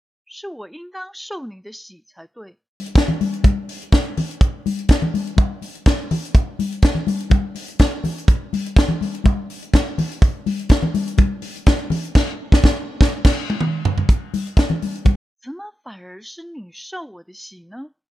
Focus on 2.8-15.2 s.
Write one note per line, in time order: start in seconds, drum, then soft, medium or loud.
2.86 closed hi-hat soft
2.95 kick loud
2.95 snare loud
2.95 closed hi-hat medium
2.95 muted conga soft
3.08 low conga medium
3.21 open hi-hat soft
3.21 muted conga soft
3.21 high conga medium
3.34 closed hi-hat soft
3.44 kick loud
3.44 closed hi-hat medium
3.44 muted conga soft
3.44 high conga medium
3.69 open hi-hat medium
3.82 closed hi-hat soft
3.92 kick loud
3.92 snare medium
3.92 closed hi-hat medium
4.17 open hi-hat medium
4.17 low conga medium
4.31 closed hi-hat soft
4.41 kick loud
4.41 closed hi-hat medium
4.66 open hi-hat medium
4.66 high conga medium
4.79 closed hi-hat soft
4.88 kick loud
4.88 snare loud
4.88 closed hi-hat medium
5.02 low conga medium
5.14 open hi-hat medium
5.14 high conga medium
5.27 closed hi-hat medium
5.37 kick loud
5.37 closed hi-hat medium
5.37 high conga medium
5.62 open hi-hat medium
5.62 muted conga soft
5.75 closed hi-hat soft
5.86 kick loud
5.86 snare loud
5.86 closed hi-hat medium
6.11 open hi-hat medium
6.11 low conga medium
6.25 closed hi-hat soft
6.35 kick loud
6.35 closed hi-hat medium
6.35 muted conga soft
6.59 open hi-hat medium
6.59 high conga medium
6.72 closed hi-hat soft
6.82 kick loud
6.82 snare loud
6.82 closed hi-hat medium
6.95 low conga medium
7.07 open hi-hat medium
7.07 muted conga soft
7.07 high conga medium
7.20 closed hi-hat medium
7.30 kick loud
7.30 closed hi-hat soft
7.30 high conga medium
7.55 open hi-hat medium
7.55 muted conga soft
7.68 closed hi-hat soft
7.79 kick loud
7.79 snare loud
7.79 closed hi-hat medium
7.79 muted conga soft
8.04 open hi-hat medium
8.04 muted conga soft
8.04 low conga medium
8.18 closed hi-hat soft
8.28 kick loud
8.28 closed hi-hat medium
8.28 muted conga soft
8.53 open hi-hat medium
8.53 muted conga soft
8.53 high conga medium
8.66 closed hi-hat medium
8.76 kick loud
8.76 snare loud
8.76 closed hi-hat medium
8.89 low conga medium
9.01 open hi-hat medium
9.01 high conga medium
9.15 closed hi-hat soft
9.24 kick loud
9.24 closed hi-hat soft
9.24 muted conga soft
9.24 high conga medium
9.50 open hi-hat medium
9.62 closed hi-hat soft
9.73 kick loud
9.73 snare loud
9.73 closed hi-hat medium
9.73 muted conga soft
9.98 open hi-hat medium
9.98 muted conga soft
9.98 low conga medium
10.12 closed hi-hat medium
10.22 kick loud
10.22 closed hi-hat medium
10.46 open hi-hat medium
10.46 muted conga soft
10.46 high conga medium
10.59 closed hi-hat soft
10.69 kick loud
10.69 snare loud
10.69 closed hi-hat medium
10.69 muted conga soft
10.82 low conga medium
10.94 open hi-hat medium
10.94 high conga medium
11.07 closed hi-hat medium
11.18 kick loud
11.18 closed hi-hat medium
11.18 muted conga soft
11.18 high conga medium
11.42 open hi-hat medium
11.42 muted conga soft
11.56 closed hi-hat soft
11.66 kick loud
11.66 snare loud
11.66 closed hi-hat medium
11.66 muted conga soft
11.90 open hi-hat medium
11.90 muted conga soft
11.90 low conga medium
12.05 closed hi-hat soft
12.15 kick loud
12.15 snare loud
12.15 crash medium
12.52 kick loud
12.52 snare loud
12.64 kick loud
12.64 snare loud
13.01 kick loud
13.01 snare loud
13.25 kick loud
13.25 snare loud
13.25 crash medium
13.50 high tom medium
13.61 mid tom medium
13.85 floor tom loud
13.98 floor tom medium
14.09 kick loud
14.09 closed hi-hat medium
14.09 muted conga soft
14.34 open hi-hat medium
14.34 muted conga soft
14.34 high conga medium
14.47 closed hi-hat soft
14.57 kick loud
14.57 snare loud
14.57 closed hi-hat medium
14.70 low conga medium
14.82 open hi-hat soft
14.82 high conga medium
14.95 closed hi-hat soft
15.05 kick medium
15.05 closed hi-hat soft
15.05 muted conga soft
15.05 high conga medium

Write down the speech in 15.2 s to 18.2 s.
怎么反而是你受我的洗呢？”